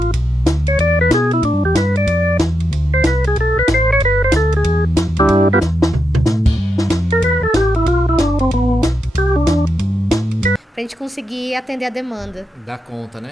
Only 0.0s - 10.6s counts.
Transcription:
Already playing: tonewheel organ A1 F4
0.02 ride
0.14 tonewheel organ B1, kick, ride
0.46 tonewheel organ D2, kick, snare, hi-hat pedal, ride
0.66 tonewheel organ C#5, ride
0.78 tonewheel organ E2 D5, kick, ride
1.01 tonewheel organ B4
1.11 tonewheel organ B2 G#4, kick, snare, hi-hat pedal, ride
1.31 tonewheel organ E4, ride
1.43 tonewheel organ A2 D4, kick, ride
1.54 tonewheel organ G2
1.64 tonewheel organ E2 G4
1.75 tonewheel organ G2 B4, kick, snare, hi-hat pedal, ride
1.96 tonewheel organ D5, ride
2.07 tonewheel organ F2, kick, ride
2.39 tonewheel organ E2, kick, snare, hi-hat pedal, ride
2.60 ride
2.71 tonewheel organ D2, kick, ride
2.94 tonewheel organ C5
3.04 tonewheel organ C2 B4, kick, snare, hi-hat pedal, ride
3.24 tonewheel organ G#4, ride
3.36 tonewheel organ B1, kick, ride
3.40 tonewheel organ A4
3.56 tonewheel organ B1 B4
3.68 tonewheel organ A1, kick, snare, hi-hat pedal, ride
3.74 tonewheel organ C5
3.93 tonewheel organ C#5
4.00 tonewheel organ G1, kick, ride
4.05 tonewheel organ B4
4.24 tonewheel organ C5
4.32 tonewheel organ D2, kick, snare, hi-hat pedal, ride
4.36 tonewheel organ A4
4.52 ride
4.57 tonewheel organ G#4
4.64 tonewheel organ E2, kick, ride
4.97 tonewheel organ F2, kick, snare, hi-hat pedal, ride
5.08 tonewheel organ E2
5.17 tonewheel organ D2 G3 D4 E4 G4, ride
5.29 tonewheel organ G2, kick, ride
5.53 tonewheel organ B3 F4 G4 B4
5.61 tonewheel organ E2, snare, hi-hat pedal
5.82 snare
5.93 tonewheel organ D2, floor tom
6.15 floor tom
6.26 tonewheel organ A2, snare, hi-hat pedal
6.46 kick, crash
6.58 tonewheel organ G2, kick
6.78 snare
6.90 tonewheel organ F2, kick, snare, hi-hat pedal, ride
7.10 tonewheel organ A#4, ride
7.21 tonewheel organ E2 B4, kick, ride
7.41 tonewheel organ E2 A4
7.54 tonewheel organ A1 G4, kick, snare, hi-hat pedal, ride
7.74 tonewheel organ E4, ride
7.86 tonewheel organ B1 F4, kick, ride
8.09 tonewheel organ E4
8.18 tonewheel organ G1 D4, kick, snare, hi-hat pedal, ride
8.39 tonewheel organ C4, ride
8.51 tonewheel organ A1 B3, kick, ride
8.82 tonewheel organ B1, kick, snare, hi-hat pedal, ride
9.03 tonewheel organ B1, ride
9.15 tonewheel organ C2 G4, kick, ride
9.36 tonewheel organ D4
9.47 tonewheel organ E2, kick, snare, hi-hat pedal, ride
9.67 ride
9.79 tonewheel organ G2, kick, ride
10.11 tonewheel organ A2, kick, snare, hi-hat pedal, ride
10.31 ride
10.43 tonewheel organ G2 B4, kick, ride

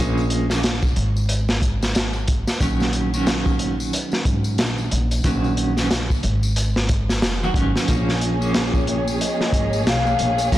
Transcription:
Already playing: upright bass A#1
0.00 clean electric guitar F3 G#3 A#3 C#4
0.17 tambourine
0.30 closed hi-hat
0.50 clean electric guitar F3 G#3 A#3 C#4, snare, tambourine
0.63 snare, closed hi-hat, tambourine
0.82 kick, tambourine
0.96 upright bass G#1, closed hi-hat
1.17 tambourine
1.29 closed hi-hat, tambourine
1.49 snare, tambourine
1.62 kick, closed hi-hat
1.83 snare, tambourine
1.95 snare, closed hi-hat, tambourine
2.13 tambourine
2.28 kick, closed hi-hat
2.47 snare, tambourine
2.60 upright bass A#1, clean electric guitar D#3 F#3 B3 C#4, kick, closed hi-hat, tambourine
2.80 snare, tambourine
2.93 closed hi-hat
3.14 clean electric guitar D#3 F#3 B3 C#4, tambourine
3.27 snare, closed hi-hat, tambourine
3.46 kick, tambourine
3.59 closed hi-hat
3.80 tambourine
3.93 closed hi-hat, tambourine
4.12 snare, tambourine
4.25 upright bass G#1, kick, closed hi-hat
4.44 tambourine
4.58 upright bass A#1, snare, closed hi-hat, tambourine
4.78 tambourine
4.91 upright bass A#1, closed hi-hat
5.11 closed hi-hat, tambourine
5.24 upright bass A#1, clean electric guitar D#3 F#3 B3 C#4, kick, closed hi-hat, tambourine
5.44 tambourine
5.57 closed hi-hat
5.77 clean electric guitar D#3 F#3 B3 C#4, snare, tambourine
5.91 snare, closed hi-hat, tambourine
6.10 kick, tambourine
6.23 upright bass G#1, closed hi-hat
6.43 tambourine
6.56 closed hi-hat, tambourine
6.76 snare, tambourine
6.89 kick, closed hi-hat
7.09 snare, tambourine
7.22 upright bass F1, snare, closed hi-hat, tambourine
7.43 clean electric guitar D#3 F#3 B3 F#4, tambourine
7.54 upright bass G#1, clean electric guitar D#3 F#3 B3 C#4, kick, closed hi-hat
7.76 snare, tambourine
7.87 upright bass A#1, clean electric guitar F3 G#3 A#3 C#4, string section A#3 G#4 C#5, kick, closed hi-hat, tambourine
8.09 snare, tambourine
8.21 closed hi-hat
8.41 clean electric guitar F3 G#3 A#3 C#4, tambourine
8.54 snare, closed hi-hat, tambourine
8.74 kick, tambourine
8.87 flute C#5, closed hi-hat
9.08 tambourine
9.21 flute D#5, closed hi-hat, tambourine
9.41 snare, tambourine
9.53 upright bass G#1, kick, closed hi-hat
9.73 tambourine
9.86 upright bass B1, flute F5, snare, closed hi-hat, tambourine
10.07 tambourine
10.19 upright bass A#1, closed hi-hat
10.38 closed hi-hat, tambourine
10.52 upright bass A#1, clean electric guitar F3 G#3 A#3 C#4, flute F5, kick, closed hi-hat, tambourine

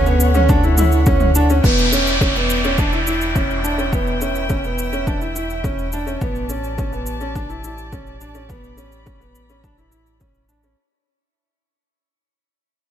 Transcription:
Already playing: analog synth bass D2, string quartet D3 C#5 F#5, cello C#4
0.06 upright piano B3, shaker
0.20 shaker
0.34 upright piano C#4, mid tom, shaker
0.49 upright piano D4, kick, shaker
0.64 upright piano E4, shaker
0.77 upright piano E4, mid tom, shaker
0.92 shaker
1.06 upright piano C#4, kick, shaker
1.20 mid tom, shaker
1.35 upright piano D4, shaker
1.50 upright piano C#4, shaker
1.64 analog synth bass E1, upright piano B3, string quartet E4 D5 G5, kick, downlifter, shaker
1.78 shaker
1.92 upright piano C#4, shaker
2.07 shaker
2.21 upright piano C#4, kick, shaker
2.36 upright piano B3, shaker
2.50 shaker
2.64 upright piano C#4, shaker
2.78 upright piano D4, kick, shaker
2.93 upright piano E4, shaker
3.07 upright piano E4, shaker
3.21 shaker
3.35 upright piano C#4, kick, shaker
3.51 shaker
3.64 upright piano D4, shaker
3.78 upright piano C#4, shaker
3.92 upright piano B3, string quartet E5, kick, shaker
4.07 shaker
4.21 upright piano C#4, shaker
4.35 shaker
4.49 upright piano C#4, kick, shaker
4.64 upright piano B3, shaker
4.78 shaker
4.93 upright piano C#4, shaker
5.07 upright piano D4, kick, shaker
5.21 upright piano E4, shaker
5.36 upright piano E4, shaker
5.50 shaker
5.64 upright piano C#4, kick, shaker
5.79 shaker
5.92 upright piano D4, shaker
6.07 upright piano C#4, shaker
6.21 analog synth bass A1, upright piano B3, string quartet G4 D5 A5, kick, shaker
6.36 shaker
6.49 upright piano C#4, shaker
6.64 shaker
6.78 upright piano C#4, kick, shaker
6.92 upright piano B3, shaker
7.06 shaker
7.21 upright piano C#4, shaker
7.36 upright piano D4, kick, shaker
7.50 upright piano E4, shaker
7.64 upright piano E4, shaker
7.78 shaker
7.93 upright piano C#4, kick, shaker
8.07 shaker
8.21 upright piano D4, shaker
8.35 upright piano C#4, shaker
8.49 upright piano B3, string quartet B5, kick, shaker
8.64 shaker
8.77 upright piano C#4, shaker
8.92 shaker
9.06 upright piano C#4, kick, shaker
9.20 upright piano B3, shaker
9.35 shaker
9.49 upright piano C#4, shaker
9.64 upright piano D4, kick, shaker
9.78 upright piano E4, shaker
9.91 upright piano E4, shaker
10.06 shaker
10.20 upright piano C#4, kick, shaker
10.35 shaker
10.49 upright piano D4, shaker
10.63 upright piano C#4, shaker

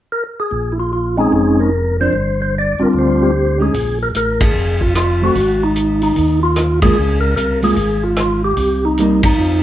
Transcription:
0.12 tonewheel organ A#4
0.40 tonewheel organ G#4
0.51 tonewheel organ A#1
0.72 tonewheel organ E4
0.80 tonewheel organ F4
0.93 tonewheel organ F4
1.17 tonewheel organ G#3 C4 C#4 D#4 G#4
1.32 tonewheel organ F1 G#4
1.60 tonewheel organ A#4
2.00 hollow-body jazz guitar F3 C4 D4, tonewheel organ C5
2.13 tonewheel organ G1
2.42 tonewheel organ C5
2.58 tonewheel organ D5
2.79 tonewheel organ G1 G3 C4 D4 F4
2.83 tonewheel organ A#4
2.93 tonewheel organ D2
2.98 tonewheel organ C5
3.23 tonewheel organ G4
3.59 hollow-body jazz guitar G#3 C#4 D#4, tonewheel organ G#4
3.74 tonewheel organ A#1, kick, open hi-hat
4.03 tonewheel organ A#4
4.15 tonewheel organ A1 A#4, closed hi-hat
4.41 tonewheel organ G#4, kick, ride
4.54 tonewheel organ F1
4.81 tonewheel organ F4, kick
4.95 tonewheel organ F4, cross-stick, closed hi-hat
5.22 hollow-body jazz guitar F#3 A3 C4, tonewheel organ F#4
5.35 tonewheel organ G#1, kick, open hi-hat
5.63 tonewheel organ D#4
5.76 closed hi-hat
6.02 tonewheel organ D#4, open hi-hat
6.16 tonewheel organ D#2, kick, open hi-hat
6.43 tonewheel organ F4
6.56 cross-stick, closed hi-hat
6.82 hollow-body jazz guitar G#3 A#3 F4, tonewheel organ G#4, kick, ride
6.98 tonewheel organ C#2
7.21 tonewheel organ A#4
7.36 tonewheel organ C2 A#4, closed hi-hat
7.62 hollow-body jazz guitar G#3 A#3 F4, tonewheel organ G#4, open hi-hat
7.76 tonewheel organ G#1, kick, open hi-hat
8.04 tonewheel organ F4
8.16 tonewheel organ F4, cross-stick, closed hi-hat
8.44 tonewheel organ G4
8.57 tonewheel organ C2, kick, open hi-hat
8.85 tonewheel organ D#4
8.98 hollow-body jazz guitar G3 A#3 D#4, closed hi-hat
9.23 tonewheel organ D#4, kick, ride
9.38 tonewheel organ F2

